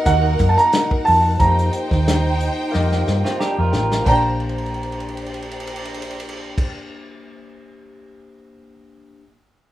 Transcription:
0.00 0.05 A#3 medium
0.00 0.06 D#4 medium
0.00 1.35 D#4 medium
0.00 0.07 F#4 medium
0.00 1.35 A#4 medium
0.00 0.07 D#5 medium
0.00 1.35 F#5 medium
0.05 0.35 D#2 loud
0.05 1.12 A#3 medium
0.05 1.12 D#4 medium
0.05 1.12 F#4 medium
0.05 1.13 D#5 medium
0.05 0.47 F#5 loud
0.05 kick medium
0.05 closed hi-hat medium
0.39 0.55 F#2 medium
0.39 kick medium
0.39 closed hi-hat medium
0.49 0.57 A5 medium
0.57 1.08 A#5 loud
0.57 closed hi-hat medium
0.73 snare loud
0.73 closed hi-hat medium
0.91 kick medium
1.05 1.36 F2 medium
1.05 1.40 A5 loud
1.05 open hi-hat medium
1.39 1.68 F2 loud
1.39 1.46 A3 medium
1.39 4.02 D#4 medium
1.39 2.46 F4 medium
1.39 2.46 G4 medium
1.39 4.02 C5 medium
1.39 2.47 D#5 medium
1.39 4.02 G5 loud
1.39 3.69 A#5 medium
1.39 kick loud
1.39 closed hi-hat medium
1.46 2.49 A#3 medium
1.59 closed hi-hat medium
1.73 closed hi-hat medium
1.91 2.48 D#2 loud
1.91 kick medium
1.91 snare soft
2.08 snare loud
2.08 closed hi-hat loud
2.40 closed hi-hat medium
2.71 3.02 F2 medium
2.71 3.78 A#3 medium
2.71 3.79 F4 medium
2.71 3.79 G4 medium
2.71 3.79 D#5 loud
2.71 snare medium
2.92 snare medium
3.07 3.22 G2 medium
3.07 snare medium
3.25 3.39 C4 medium
3.25 3.39 F4 medium
3.25 snare medium
3.39 3.57 D4 medium
3.39 3.57 G4 medium
3.39 3.70 A#5 medium
3.39 snare medium
3.58 3.71 F2 medium
3.58 4.05 F4 medium
3.58 4.04 A#4 medium
3.72 4.01 A1 medium
3.72 4.03 G5 medium
3.72 snare medium
3.92 snare medium
4.02 6.63 A#3 medium
4.02 6.65 D4 medium
4.06 6.66 A#1 medium
4.06 6.66 D4 medium
4.06 6.67 G4 medium
4.06 6.66 C5 medium
4.06 6.66 G5 medium
4.06 6.67 A#5 medium
4.06 kick loud
4.06 crash medium
4.11 6.68 C5 medium
4.40 crash soft
4.49 ride soft
4.58 crash soft
4.66 ride soft
4.74 crash medium
4.83 ride medium
4.92 crash medium
5.00 ride medium
5.08 crash medium
5.17 ride medium
5.26 crash medium
5.34 ride medium
5.42 crash medium
5.51 ride medium
5.60 crash medium
5.67 ride medium
5.76 crash medium
5.85 ride medium
5.94 crash medium
6.02 ride medium
6.11 crash medium
6.20 ride medium
6.29 crash medium
6.58 kick loud
6.58 crash loud

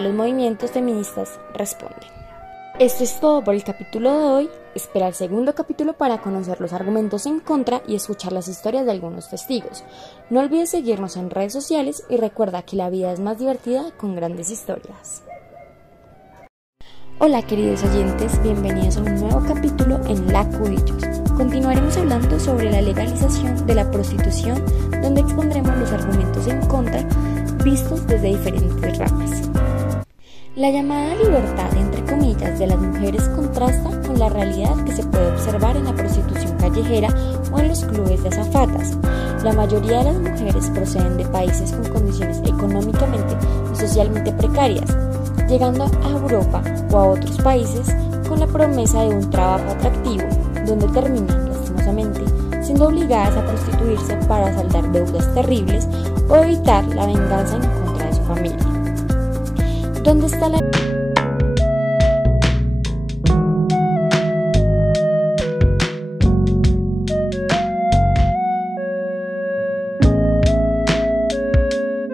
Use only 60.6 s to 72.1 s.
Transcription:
60.60 61.16 A1 medium
60.60 63.21 C#3 medium
60.60 63.22 A3 medium
60.60 63.23 B3 medium
60.60 63.24 G#4 medium
60.60 61.11 C#5 medium
60.73 snare medium
60.73 clap medium
60.73 closed hi-hat medium
61.11 61.19 C#5 medium
61.16 61.53 C#2 medium
61.16 61.58 B4 medium
61.16 closed hi-hat medium
61.40 kick medium
61.57 62.81 E5 loud
61.57 kick medium
61.57 closed hi-hat medium
62.00 muted fingered electric bass stroke soft
62.00 kick medium
62.00 snare soft
62.00 closed hi-hat medium
62.25 62.85 B1 medium
62.42 snare medium
62.42 clap medium
62.42 closed hi-hat medium
62.85 63.27 A1 medium
62.85 closed hi-hat medium
63.09 closed hi-hat soft
63.24 64.49 E1 loud
63.24 66.19 D#3 medium
63.24 66.17 E3 medium
63.24 63.33 G3 soft
63.24 kick loud
63.24 closed hi-hat medium
63.30 66.21 G#3 medium
63.30 66.20 F#4 medium
63.70 63.97 F#5 medium
63.70 closed hi-hat medium
63.96 64.58 E5 medium
64.11 snare medium
64.11 clap medium
64.11 closed hi-hat medium
64.54 64.91 G#1 medium
64.54 65.42 D#5 loud
64.54 closed hi-hat medium
64.95 closed hi-hat medium
65.38 66.23 B4 medium
65.38 muted fingered electric bass stroke soft
65.38 snare soft
65.38 closed hi-hat medium
65.61 65.78 F#1 medium
65.61 kick medium
65.80 snare loud
65.80 clap medium
65.80 closed hi-hat medium
66.20 67.72 F#1 medium
66.20 69.55 F#3 medium
66.20 69.56 G#3 soft
66.20 69.57 A#3 soft
66.20 kick medium
66.20 closed hi-hat medium
66.25 69.58 F#4 medium
66.47 closed hi-hat soft
66.64 kick loud
66.64 closed hi-hat medium
67.08 67.30 D#5 medium
67.08 closed hi-hat medium
67.32 67.52 C#5 medium
67.32 closed hi-hat soft
67.49 68.36 F5 medium
67.49 snare medium
67.49 clap medium
67.49 closed hi-hat medium
67.92 68.29 F#1 medium
67.92 closed hi-hat medium
68.16 kick medium
68.16 snare soft
68.16 closed hi-hat soft
68.35 68.76 F#5 loud
68.77 70.05 C#5 medium
70.00 71.49 A1 loud
70.00 72.14 A3 soft
70.00 72.14 B3 medium
70.00 72.14 C#4 medium
70.00 70.48 D#5 medium
70.00 kick loud
70.00 closed hi-hat medium
70.05 72.14 G#4 medium
70.43 71.30 E5 medium
70.43 kick medium
70.43 closed hi-hat medium
70.87 snare medium
70.87 clap medium
70.87 closed hi-hat medium
71.30 72.05 C#5 loud
71.30 closed hi-hat medium
71.54 kick medium
71.71 closed hi-hat medium
72.09 72.14 C5 medium

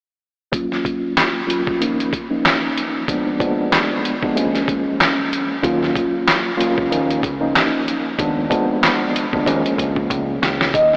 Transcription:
0.52 1.41 D#2 medium
0.52 1.42 F#3 medium
0.52 1.42 A#3 medium
0.52 1.42 C#4 medium
0.52 1.42 F4 loud
0.52 kick loud
0.52 closed hi-hat medium
0.72 snare soft
0.85 kick medium
0.85 closed hi-hat medium
1.17 snare loud
1.17 clap medium
1.17 closed hi-hat medium
1.47 1.79 D#2 medium
1.47 1.80 F#3 medium
1.47 1.79 A#3 medium
1.47 1.80 C#4 medium
1.47 1.80 F4 medium
1.47 closed hi-hat medium
1.67 kick medium
1.80 2.10 D#2 loud
1.80 2.10 F3 medium
1.80 2.10 A#3 medium
1.80 2.10 C#4 medium
1.80 2.10 D#4 loud
1.80 closed hi-hat medium
2.00 closed hi-hat soft
2.13 kick medium
2.13 closed hi-hat medium
2.30 3.02 D#2 medium
2.30 3.03 F3 medium
2.30 3.03 A#3 medium
2.30 3.03 C#4 medium
2.30 3.03 D#4 loud
2.45 snare loud
2.45 clap medium
2.45 closed hi-hat medium
2.78 closed hi-hat medium
3.08 3.38 D#2 medium
3.08 3.38 F3 medium
3.08 3.38 G#3 medium
3.08 3.38 B3 medium
3.08 3.38 D4 loud
3.08 kick loud
3.08 closed hi-hat loud
3.39 4.14 D#2 medium
3.39 4.14 F3 medium
3.39 4.14 G#3 medium
3.39 4.15 B3 medium
3.39 4.15 D4 medium
3.39 kick medium
3.39 closed hi-hat medium
3.72 snare loud
3.72 clap medium
3.72 closed hi-hat loud
4.05 closed hi-hat medium
4.23 4.34 D#2 medium
4.23 4.34 F3 medium
4.23 4.35 G#3 medium
4.23 4.37 B3 medium
4.23 4.37 D4 medium
4.23 kick medium
4.36 5.55 D#2 medium
4.36 5.55 F3 medium
4.36 5.55 G#3 medium
4.36 5.55 A#3 medium
4.36 5.55 C#4 loud
4.36 closed hi-hat medium
4.55 snare soft
4.55 closed hi-hat soft
4.68 kick medium
4.68 closed hi-hat medium
5.00 snare loud
5.00 clap medium
5.00 closed hi-hat medium
5.33 closed hi-hat medium
5.62 6.52 D#2 medium
5.62 5.92 D#2 loud
5.62 6.52 F#3 medium
5.62 6.52 A#3 medium
5.62 6.52 C#4 medium
5.62 6.52 F4 loud
5.62 kick loud
5.62 closed hi-hat loud
5.83 snare soft
5.96 kick medium
5.96 closed hi-hat medium
6.28 snare loud
6.28 clap medium
6.28 closed hi-hat loud
6.57 6.89 D#2 medium
6.57 6.90 F#3 medium
6.57 6.90 A#3 medium
6.57 6.90 C#4 medium
6.57 6.90 F4 loud
6.57 closed hi-hat medium
6.78 6.90 C#2 medium
6.78 kick medium
6.90 7.21 D#2 medium
6.90 7.20 D#2 loud
6.90 7.21 F3 medium
6.90 7.21 A#3 medium
6.90 7.21 C#4 medium
6.90 7.21 D#4 loud
6.90 closed hi-hat medium
7.11 closed hi-hat medium
7.23 7.51 C#2 loud
7.23 kick medium
7.23 closed hi-hat medium
7.40 8.13 D#2 medium
7.40 8.13 F3 medium
7.40 8.13 A#3 medium
7.40 8.13 C#4 medium
7.40 8.13 D#4 medium
7.55 snare loud
7.55 clap medium
7.55 closed hi-hat medium
7.88 closed hi-hat medium
8.19 8.47 D#2 loud
8.19 8.48 D#2 medium
8.19 8.49 F3 medium
8.19 8.49 G#3 medium
8.19 8.49 B3 medium
8.19 8.49 D4 loud
8.19 kick loud
8.19 closed hi-hat loud
8.50 9.25 D#2 medium
8.50 9.25 F3 medium
8.50 9.25 G#3 medium
8.50 9.25 B3 medium
8.50 9.25 D4 medium
8.50 kick medium
8.50 closed hi-hat medium
8.83 snare loud
8.83 clap medium
8.83 closed hi-hat medium
9.16 closed hi-hat medium
9.33 9.45 D2 medium
9.33 9.45 D#2 medium
9.33 9.45 F3 medium
9.33 9.45 G#3 medium
9.33 9.47 B3 medium
9.33 9.47 D4 loud
9.33 kick medium
9.46 10.65 D#2 medium
9.46 9.63 D#2 loud
9.46 10.65 F3 medium
9.46 10.65 G#3 medium
9.46 10.65 A#3 medium
9.46 10.65 C#4 loud
9.46 kick medium
9.46 closed hi-hat medium
9.65 muted fingered electric bass stroke soft
9.65 closed hi-hat soft
9.78 10.07 C#2 medium
9.78 kick medium
9.78 closed hi-hat medium
9.96 kick medium
10.10 10.39 C#2 loud
10.10 kick medium
10.10 closed hi-hat medium
10.42 10.70 C#2 medium
10.42 snare medium
10.42 closed hi-hat medium
10.61 snare medium
10.74 10.96 D#2 loud
10.74 10.96 D#5 medium
10.74 kick loud
10.74 closed hi-hat loud
10.93 snare soft

